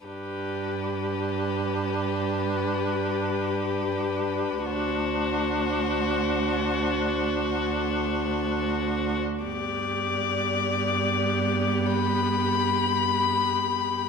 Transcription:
0.05 G2 D4 G4 B4
4.64 D2 D4 F#4 C5
9.44 G2 B3 G4 D5
11.86 B5

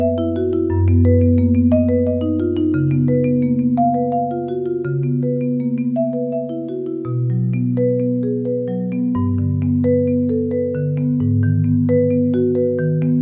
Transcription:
Already playing: F#2 B4
0.01 E5
0.18 E4
0.36 F#4
0.53 E4
0.70 F#2
0.88 B3
1.05 B4
1.21 B3
1.38 A#3
1.55 B3
1.72 D#5
1.89 B4
2.07 D#5
2.21 D#4
2.40 F4
2.57 D#4
2.74 C#3
2.91 B3
3.08 B4
3.24 B3
3.42 A#3
3.59 B3
3.77 F5
3.94 B4
4.12 F5
4.31 F4
4.48 F#4
4.66 F4
4.85 C#3
5.03 B3
5.23 B4
5.41 B3
5.60 A#3
5.78 B3
5.96 E5
6.13 B4
6.32 E5
6.49 E4
6.69 F#4
6.86 E4
7.05 B2
7.30 F#3
7.54 B3
7.77 B4
8.00 B3
8.23 G#4
8.45 B4
8.68 F#3
8.92 B3
9.15 G2
9.38 D3
9.62 B3
9.84 B4
10.08 B3
10.29 A4
10.51 B4
10.75 D3
10.97 B3
11.20 G#2
11.43 D#3
11.64 B3
11.89 B4
12.11 B3
12.34 F#4
12.55 B4
12.79 D#3
13.02 B3

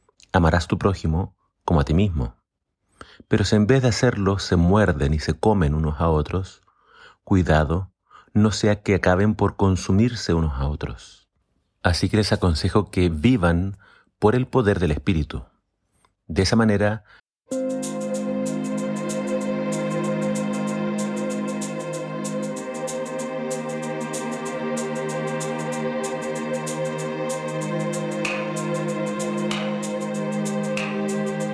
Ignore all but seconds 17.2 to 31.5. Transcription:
17.51 D#3 G#3 C4 F4 C5, shaker
17.70 shaker
17.83 shaker
18.01 shaker
18.15 shaker
18.46 shaker
18.64 shaker
18.78 shaker
18.96 shaker
19.10 shaker
19.27 shaker
19.41 shaker
19.73 shaker
19.91 shaker
20.04 shaker
20.22 shaker
20.35 shaker
20.54 shaker
20.68 shaker
20.99 shaker
21.17 shaker
21.30 shaker
21.48 shaker
21.62 shaker
21.80 shaker
21.93 shaker
22.25 shaker
22.43 shaker
22.57 D#3 A#3 G4 C5, shaker
22.75 shaker
22.88 shaker
23.06 shaker
23.19 shaker
23.51 shaker
23.69 shaker
23.83 shaker
24.01 shaker
24.14 shaker
24.32 shaker
24.46 shaker
24.77 shaker
24.96 shaker
25.09 shaker
25.27 shaker
25.41 shaker
25.59 shaker
25.72 shaker
26.04 shaker
26.22 shaker
26.36 shaker
26.54 shaker
26.67 shaker
26.85 shaker
26.99 shaker
27.30 shaker
27.48 shaker
27.61 G#3 F4, shaker
27.80 shaker
27.93 shaker
28.11 shaker
28.25 finger snap, shaker
28.57 shaker
28.75 shaker
28.88 shaker
29.07 shaker
29.20 shaker
29.38 shaker
29.51 finger snap, shaker
29.83 shaker
30.01 shaker
30.14 G4, shaker
30.32 shaker
30.46 shaker
30.64 shaker
30.77 finger snap, shaker
31.09 shaker
31.27 shaker
31.41 shaker

